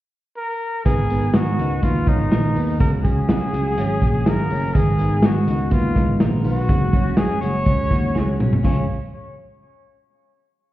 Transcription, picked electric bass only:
0.86 1.27 G#1 medium
1.34 1.55 G#2 medium
1.58 1.79 C#2 medium
1.83 2.04 D#2 medium
2.07 2.32 G#1 medium
2.32 2.52 A#1 medium
2.56 2.80 D#2 medium
2.80 3.31 C#2 medium
3.29 3.50 C#3 medium
3.53 3.74 C#2 medium
3.78 3.99 G#1 medium
4.02 4.22 A#1 medium
4.26 4.47 G#1 medium
4.51 4.71 F#1 medium
4.75 5.25 G#1 medium
5.23 5.44 G#2 loud
5.47 5.68 C#2 medium
5.71 5.92 D#2 medium
5.96 6.17 G#1 medium
6.21 6.41 A#1 medium
6.45 6.66 B1 loud
6.69 7.11 F#1 loud
7.18 7.39 F#2 loud
7.42 7.63 F#1 medium
7.66 7.87 C#2 medium
7.91 8.12 D#2 medium
8.15 8.36 C#2 medium
8.40 8.60 B1 medium
8.64 8.87 C#2 medium

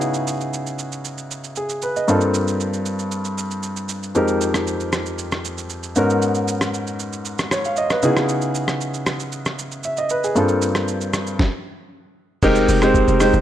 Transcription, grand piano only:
0.00 1.78 C#3 medium
0.00 1.78 B3 medium
0.00 1.79 D#4 medium
0.00 1.79 E4 medium
0.00 1.79 F#4 medium
0.00 1.54 G#4 medium
1.57 1.81 G#4 medium
1.83 1.96 B4 medium
1.97 2.21 D#5 medium
2.08 4.11 G2 medium
2.08 4.11 A#3 medium
2.08 4.11 C4 medium
2.08 4.12 D4 medium
2.08 4.12 F4 medium
2.08 4.12 A4 medium
4.15 5.92 F2 medium
4.15 5.93 G#3 medium
4.15 5.93 C4 medium
4.15 5.93 D#4 medium
4.15 5.93 G4 medium
4.15 5.94 A#4 medium
5.96 7.99 G#2 medium
5.96 7.99 B3 medium
5.96 7.99 C#4 medium
5.96 8.00 D#4 medium
5.96 8.00 F#4 medium
5.96 7.49 A#4 medium
7.52 7.65 C#5 medium
7.66 7.77 F5 medium
7.78 7.90 D#5 medium
7.91 8.16 B4 medium
8.03 10.06 C#3 medium
8.03 10.06 B3 medium
8.03 10.06 D#4 medium
8.03 10.06 E4 medium
8.03 10.07 F#4 medium
8.03 9.81 G#4 medium
9.85 9.97 E5 medium
9.98 10.10 D#5 medium
10.11 10.23 B4 medium
10.24 10.48 G#4 medium
10.35 11.37 G2 medium
10.35 11.37 A#3 medium
10.35 11.37 C4 medium
10.35 11.38 D4 medium
10.35 11.38 F4 medium
10.35 11.38 A4 medium
12.43 12.74 G#3 loud
12.43 12.74 C4 loud
12.43 12.74 D#4 loud
12.43 12.74 G4 loud
12.43 12.75 A#4 loud
12.82 13.13 G#3 medium
12.82 13.13 C4 medium
12.82 13.13 D#4 medium
12.82 13.13 G4 medium
12.82 13.13 C5 loud
13.20 13.41 G#3 medium
13.20 13.41 C4 medium
13.20 13.41 D#4 medium
13.20 13.41 G4 medium
13.20 13.41 C5 medium

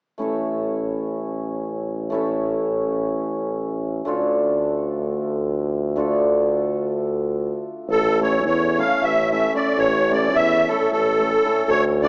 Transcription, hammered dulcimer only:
0.18 2.09 A3 medium
0.18 2.11 C#4 medium
0.18 2.12 E4 medium
0.18 2.14 A4 medium
2.10 4.05 A3 medium
2.10 4.12 C#4 medium
2.10 4.13 E4 medium
2.14 4.08 A4 medium
4.05 5.95 A3 medium
4.05 5.96 D4 medium
4.05 5.97 F4 medium
4.05 5.99 A4 medium
5.96 8.20 A3 medium
5.96 8.27 D4 medium
5.96 8.28 F4 medium
5.96 8.21 A4 medium
8.20 8.40 A3 medium
8.20 8.41 C#4 medium
8.20 8.41 E4 medium
8.20 8.41 A4 medium
8.77 8.98 A3 medium
8.77 8.98 C#4 medium
8.77 8.98 E4 medium
8.77 8.99 A4 medium
9.31 9.50 A3 soft
9.31 9.50 C#4 soft
9.31 9.50 E4 soft
9.31 9.51 A4 medium
9.53 9.73 A3 medium
9.53 9.74 C#4 medium
9.53 9.74 E4 soft
9.53 9.74 A4 medium
10.10 10.30 A3 medium
10.10 10.30 C#4 soft
10.10 10.31 E4 medium
10.10 10.31 A4 medium
10.68 10.88 A3 medium
10.68 10.88 C#4 medium
10.68 10.89 E4 medium
10.68 10.89 A4 medium
11.19 11.39 A3 soft
11.19 11.39 C#4 soft
11.19 11.40 E4 soft
11.19 11.40 A4 medium
11.45 11.64 A3 medium
11.45 11.64 C#4 soft
11.45 11.64 E4 medium
11.45 11.64 A4 medium
12.02 12.08 A3 medium
12.02 12.08 D4 medium
12.02 12.08 F4 medium
12.02 12.08 A4 medium

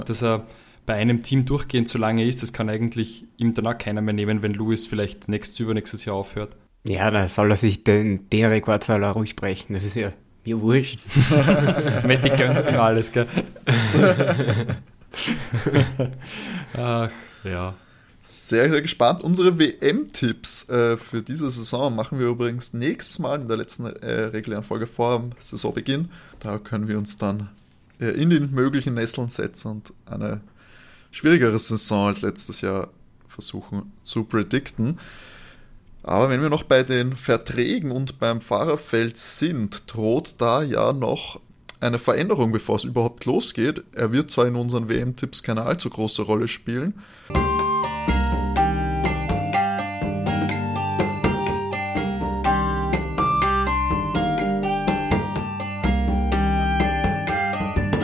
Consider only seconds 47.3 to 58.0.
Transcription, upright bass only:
47.35 48.04 D2 medium
48.08 49.23 C2 medium
49.29 49.98 G2 medium
50.02 51.17 G2 medium
51.24 51.93 G2 medium
51.97 53.11 C2 medium
53.18 53.86 C2 medium
53.90 55.05 G1 medium
55.10 55.79 G2 medium
55.84 56.98 C2 medium
57.04 57.73 G2 medium
57.76 58.03 G2 medium

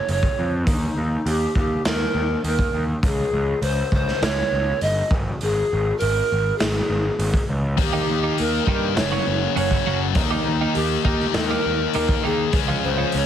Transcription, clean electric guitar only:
7.93 8.13 D#3 medium
7.93 8.13 A#3 medium
7.93 8.13 D#4 medium
7.93 8.13 G4 medium
8.23 8.43 D#3 medium
8.23 8.43 A#3 medium
8.23 8.43 D#4 medium
8.23 8.43 G4 medium
8.68 8.87 D#3 medium
8.68 8.87 A#3 medium
8.68 8.88 D#4 medium
8.68 8.88 G4 medium
8.97 muted clean electric guitar stroke soft
9.12 9.25 F#3 medium
9.12 9.26 A#3 medium
9.12 9.26 C#4 medium
9.12 9.26 F#4 medium
9.27 muted clean electric guitar stroke soft
9.56 9.76 F#3 medium
9.56 9.76 A#3 medium
9.56 9.76 C#4 medium
9.56 9.77 F#4 medium
9.86 10.06 F#3 medium
9.86 10.06 A#3 medium
9.86 10.06 C#4 medium
9.86 10.06 F#4 medium
10.31 10.51 D#3 medium
10.31 10.51 A#3 medium
10.31 10.51 D#4 medium
10.31 10.50 G4 medium
10.61 10.81 D#3 medium
10.61 10.81 A#3 medium
10.61 10.80 D#4 medium
10.61 10.80 G4 medium
11.05 11.24 D#3 medium
11.05 11.25 A#3 medium
11.05 11.25 D#4 medium
11.05 11.25 G4 medium
11.36 muted clean electric guitar stroke soft
11.51 11.65 D#3 medium
11.51 11.65 A#3 medium
11.51 11.65 D#4 medium
11.51 11.65 G4 medium
11.66 muted clean electric guitar stroke soft
11.95 12.14 D#3 medium
11.95 12.14 A#3 medium
11.95 12.14 D#4 medium
11.95 12.14 G4 medium
12.23 12.43 D#3 medium
12.23 12.43 A#3 medium
12.23 12.44 D#4 medium
12.23 12.44 G4 medium
12.68 12.88 F3 medium
12.68 12.88 G#3 medium
12.68 12.88 C#4 medium
12.68 12.88 F4 medium
12.97 13.18 F3 medium
12.97 13.18 G#3 medium
12.97 13.17 C#4 medium
12.97 13.17 F4 medium

